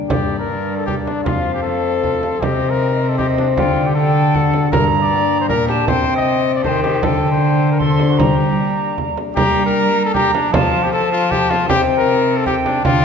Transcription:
Already playing: harp G3 A#3 D4
0.09 harp G2, cello G2, cornet G4, recorder D5, frame drum
0.39 cornet A#4
0.49 harp A#3 D4
0.77 cornet A4
0.86 harp A#3 D4, cornet G4, recorder D5, frame drum
1.05 cornet D4, frame drum
1.24 harp F2, cello F2, cornet F4, recorder F5, frame drum
1.54 cornet G4
1.62 harp A3 C4 F4, cornet A4, recorder F5
2.04 harp A3 C4 F4, frame drum
2.23 frame drum
2.41 cello C3, harp C3, cornet G4, recorder D#5, frame drum
2.70 cornet A#4
2.81 harp C4 D#4 G4
3.09 cornet A4
3.18 harp C4 D#4 G4, cornet G4, recorder D#5, frame drum
3.38 cornet D4, frame drum
3.57 cello D3, harp D3, cornet F4, recorder G5, frame drum
3.87 cornet G4
3.96 harp A3 D4 G4, cornet A4, recorder G5
4.35 harp A3 D4 F#4, recorder F#5, frame drum
4.54 frame drum
4.72 harp G2, cello G2, cornet A#4, recorder A#5, frame drum
5.02 cornet D5
5.10 harp A#3 D4 G4
5.40 cornet C5
5.48 cello A#2, harp A#2 A#3 D4 G4, cornet A#4, recorder A#5, frame drum
5.69 cornet G4, recorder A5, frame drum
5.87 cello C3, harp C3, cornet C5, recorder G5, frame drum
6.16 cornet D#5
6.26 harp C4 G4
6.55 cornet D5
6.64 harp D#3 C4 G4, cello D#3, cornet C5, recorder A5, frame drum
6.69 recorder G5
6.83 cornet G4, frame drum
7.03 harp D3, cello D3, cornet A4, recorder G5, frame drum
7.32 cornet C5
7.41 harp A3 D4
7.71 cornet A#4
7.79 harp D3 C4 D4, cello D3, cornet A4, recorder C6, frame drum
8.00 frame drum
8.10 cornet F#4
8.18 harp G3, cello G3, cornet G4, recorder A#5, frame drum
8.59 harp A#3 D4
8.98 harp A#3 D4, frame drum
9.17 frame drum
9.35 cello G3, harp G3 A#3 D4, cornet G4, recorder A#5, frame drum
9.66 cornet A#4
10.05 cornet A4
10.14 cornet G4, recorder A#5, frame drum
10.34 cornet D4, frame drum
10.50 cello F3, harp F3 A3 C4 F4, cornet F4, recorder A5, frame drum
10.83 cornet G4
10.92 cornet A4, recorder A5
11.12 cornet F4
11.31 cornet G4, frame drum
11.50 cornet F4, frame drum
11.66 harp C3 C4 D#4, cello C3, cornet G4, recorder G5, frame drum
11.98 cornet A#4
12.37 cornet A4
12.45 cornet G4, recorder G5, frame drum
12.65 cornet D4, frame drum
12.81 harp D3 A3 D4, cello D3, cornet F4, recorder G5, frame drum

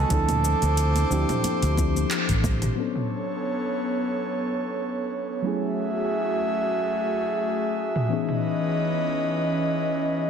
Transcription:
Already playing: fm electric piano E3 B3 C#4 D#4 F#4, flugelhorn A4
0.09 fretless electric bass D2, fm electric piano F3 C4 D4 E4, analog synth pad C5 D6, kick, closed hi-hat, muted conga, shaker
0.13 fm electric piano A4
0.29 closed hi-hat, mid tom, high conga, shaker
0.45 shaker
0.62 fretless electric bass D2, closed hi-hat, muted conga, shaker
0.77 closed hi-hat, shaker
0.95 closed hi-hat, high conga, shaker
1.10 fretless electric bass D2, fm electric piano F3 C4 D4 E4 G4, shaker
1.29 closed hi-hat, mid tom, muted conga, low conga, shaker
1.44 closed hi-hat, high conga, shaker
1.62 fretless electric bass D2, closed hi-hat, shaker
1.75 fm electric piano F3 C4 D4 E4, kick, muted conga, shaker
1.80 fm electric piano A4
1.96 high conga, shaker
2.11 clap, closed hi-hat, shaker
2.29 fretless electric bass A1, kick, closed hi-hat, shaker
2.44 kick, muted conga, high conga, low conga, shaker
2.62 closed hi-hat, mid tom, shaker
2.75 fm electric piano F#3 B3 C#4 D4, analog synth pad B3 A4 C#5
2.80 fm electric piano A4
2.96 mid tom
5.42 fm electric piano F#3 A3 C#4 E4, analog synth pad A3 F#4 G#4 E5
5.47 fm electric piano G#4
7.96 mid tom
8.08 fm electric piano E3 B3 C#4 D#4, analog synth pad E3 C#4 B4 D#5
8.13 fm electric piano G#4
8.29 mid tom

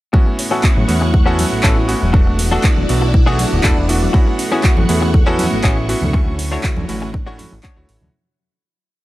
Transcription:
0.13 synth arpeggio sound F#3, string machine A3 F#5 C#6, electric grand piano B3 C#4 E4 F#4, muted clean electric guitar stroke, kick
0.26 synth arpeggio sound A3, muted clean electric guitar stroke
0.39 synth arpeggio sound C#4, open hi-hat
0.51 electric grand piano B3 C#4 E4 F#4, clean electric guitar C#4 F#4 A4, synth arpeggio sound E4
0.64 synth arpeggio sound F#4, kick, clap
0.76 analog synth bass A1, synth arpeggio sound F#3, muted clean electric guitar stroke
0.88 analog synth bass E2, synth arpeggio sound A3, electric grand piano B3 C#4 E4 F#4, open hi-hat
1.01 synth arpeggio sound C#4, muted clean electric guitar stroke
1.13 synth arpeggio sound E4, muted clean electric guitar stroke, kick
1.26 electric grand piano B3 C#4 E4 F#4, clean electric guitar C#4 F#4 A4, synth arpeggio sound F#4
1.39 synth arpeggio sound F#3, open hi-hat
1.52 analog synth bass A1, synth arpeggio sound A3
1.63 analog synth bass A1, electric grand piano B3 C#4 E4 F#4, clean electric guitar C#4 F#4 A4, synth arpeggio sound C#4, kick, clap
1.77 synth arpeggio sound E4
1.88 electric grand piano B3 C#4 E4 F#4, synth arpeggio sound F#4, muted clean electric guitar stroke, open hi-hat
2.02 analog synth bass E1, synth arpeggio sound F#3
2.13 synth arpeggio sound F#3, electric grand piano A3 B3 D4 F#4, string machine E4 D5 F#5, muted clean electric guitar stroke, kick
2.26 synth arpeggio sound A3, muted clean electric guitar stroke
2.39 synth arpeggio sound B3, open hi-hat
2.51 electric grand piano A3 B3 D4 F#4, clean electric guitar D4 F#4 A4, synth arpeggio sound D4
2.64 synth arpeggio sound E4, kick, clap
2.76 analog synth bass E1, synth arpeggio sound F#3, muted clean electric guitar stroke
2.89 analog synth bass B1, synth arpeggio sound A3, electric grand piano A3 B3 D4 F#4, open hi-hat
3.02 synth arpeggio sound B3, muted clean electric guitar stroke
3.13 synth arpeggio sound D4, muted clean electric guitar stroke, kick
3.26 electric grand piano A3 B3 D4 F#4, clean electric guitar D4 F#4 G#4, synth arpeggio sound E4
3.39 synth arpeggio sound F#3, open hi-hat
3.52 analog synth bass D1, synth arpeggio sound A3
3.63 analog synth bass E1, electric grand piano A3 B3 D4 E4, synth arpeggio sound B3, clean electric guitar D4 F#4 A4, kick, clap
3.77 analog synth bass E1, synth arpeggio sound D4
3.88 electric grand piano A3 B3 D4 F#4, synth arpeggio sound E4, muted clean electric guitar stroke, open hi-hat
4.02 synth arpeggio sound F#3
4.13 string machine A3 C#6, electric grand piano B3 C#4 E4 F#4, muted clean electric guitar stroke, kick
4.27 synth arpeggio sound A3, muted clean electric guitar stroke
4.39 synth arpeggio sound C#4, open hi-hat
4.51 electric grand piano B3 C#4 E4 F#4, clean electric guitar C#4 F#4 G#4, synth arpeggio sound E4
4.64 kick, clap
4.77 analog synth bass A1, synth arpeggio sound F#3, muted clean electric guitar stroke, high conga
4.89 analog synth bass E2, synth arpeggio sound A3, electric grand piano B3 C#4 E4 F#4, open hi-hat
5.02 synth arpeggio sound C#4, muted clean electric guitar stroke
5.14 synth arpeggio sound E4, muted clean electric guitar stroke, kick
5.26 electric grand piano B3 C#4 E4 F#4, clean electric guitar C#4 F#4 A4, synth arpeggio sound F#4
5.38 synth arpeggio sound F#3, open hi-hat, high conga
5.51 analog synth bass A1, synth arpeggio sound A3
5.63 analog synth bass A1, electric grand piano B3 C#4 E4 F#4, synth arpeggio sound C#4, clean electric guitar C#4 F#4 G#4, kick, clap
5.77 synth arpeggio sound E4
5.89 electric grand piano B3 C#4 E4 F#4, synth arpeggio sound F#4, muted clean electric guitar stroke, open hi-hat
6.01 analog synth bass D2, synth arpeggio sound F#3, high conga, low conga
6.13 string machine D3, synth arpeggio sound F#3, electric grand piano A3 C#4 E4 F#4, muted clean electric guitar stroke, kick
6.27 synth arpeggio sound A3, muted clean electric guitar stroke
6.38 synth arpeggio sound C#4, open hi-hat
6.51 electric grand piano A3 E4 F#4 C#5, synth arpeggio sound D4, clean electric guitar D4 F#4 C#5
6.63 synth arpeggio sound F#4, kick, clap
6.77 analog synth bass D2, synth arpeggio sound F#3, muted clean electric guitar stroke, high conga
6.88 analog synth bass A1, electric grand piano A3 C#4 E4 F#4, synth arpeggio sound A3, open hi-hat
7.02 synth arpeggio sound C#4, muted clean electric guitar stroke
7.13 synth arpeggio sound D4, muted clean electric guitar stroke, kick
7.26 electric grand piano A3 C#4 E4 F#4, clean electric guitar D4 F#4 C#5, synth arpeggio sound F#4
7.38 synth arpeggio sound F#3, electric grand piano A3 C#4 E4 F#4, open hi-hat, high conga
7.52 analog synth bass A1, synth arpeggio sound A3
7.63 synth arpeggio sound C#4, clean electric guitar D4 F#4 C#5, kick, clap
7.76 analog synth bass D2, electric grand piano A3 E4 F#4 C#5, synth arpeggio sound D4
7.89 analog synth bass A1, synth arpeggio sound F#4, muted clean electric guitar stroke, open hi-hat
8.01 analog synth bass D2, synth arpeggio sound F#3, high conga, low conga

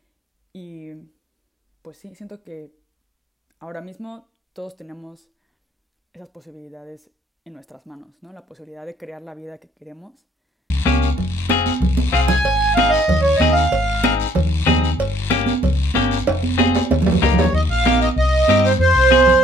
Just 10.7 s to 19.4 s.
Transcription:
10.85 fingered electric bass C#2, clean electric guitar A#3 C#4 G4, high conga, short guiro
11.02 short guiro
11.17 fingered electric bass F1, high conga, low conga, long guiro
11.49 clean electric guitar C4 F4 G#4, high conga, short guiro
11.66 high conga, short guiro
11.80 fingered electric bass C2, high conga, low conga, long guiro
11.97 high conga
12.12 fingered electric bass C2, clean electric guitar C4 F4 G#4, accordion F5, short guiro
12.27 accordion G#5, low conga, short guiro
12.44 fingered electric bass G#1, cowbell, high conga, long guiro
12.75 clean electric guitar C4 D#4, accordion F5, high conga, short guiro
12.79 clean electric guitar G#4
12.89 accordion D#5
12.94 short guiro
13.08 fingered electric bass D#2, cowbell, high conga, low conga, long guiro
13.22 accordion C#5
13.37 fingered electric bass D#2, accordion D#5, high conga
13.41 clean electric guitar C4 D#4 G#4, short guiro
13.53 accordion F5
13.57 short guiro
13.72 fingered electric bass G#1, cowbell, high conga, long guiro
14.04 clean electric guitar C4 D#4 G#4, high conga, short guiro
14.20 short guiro
14.35 fingered electric bass D#2, cowbell, high conga, low conga, long guiro
14.66 fingered electric bass D#2, clean electric guitar C4 D#4 G#4, high conga, low conga, low timbale, short guiro
14.84 short guiro
14.98 fingered electric bass G1, cowbell, high conga, long guiro
15.30 clean electric guitar A#3 C#4 G4, high conga, short guiro
15.46 high conga, short guiro
15.63 fingered electric bass C#2, cowbell, high conga, low conga, long guiro
15.94 fingered electric bass G1, clean electric guitar A#3 C#4 G4, high conga, short guiro
16.11 short guiro
16.27 fingered electric bass F1, cowbell, high conga, high timbale, long guiro
16.43 high conga
16.58 clean electric guitar C4 F4 G#4, high conga, low timbale, short guiro
16.75 low timbale, short guiro
16.91 fingered electric bass D#2, cowbell, high conga, low timbale, long guiro
17.02 low conga
17.06 low timbale
17.12 low conga
17.22 fingered electric bass C#2, clean electric guitar A#3 D#4 G4, accordion A#4, low conga, low timbale, short guiro
17.33 fingered electric bass D#2, low conga
17.38 accordion C#5, low timbale, short guiro
17.44 low conga
17.53 fingered electric bass D#2, accordion D#5, high conga, long guiro
17.68 fingered electric bass A#1, accordion F5
17.86 clean electric guitar A#3 D#4 G4, high conga, short guiro
18.01 accordion D#5, short guiro
18.16 fingered electric bass C2, accordion D#5, high conga, long guiro
18.48 fingered electric bass G2, clean electric guitar C4 D#4 G4, high conga, short guiro
18.65 accordion C5, short guiro
18.78 fingered electric bass F2, accordion C5, high conga, long guiro
18.95 fingered electric bass C2
19.11 clean electric guitar C4 F4 G#4, high conga, short guiro
19.27 low conga, short guiro

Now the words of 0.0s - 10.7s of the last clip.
Y pues sí, siento que ahora mismo todos tenemos esas posibilidades en nuestras manos, ¿no? La posibilidad de crear la vida que queremos.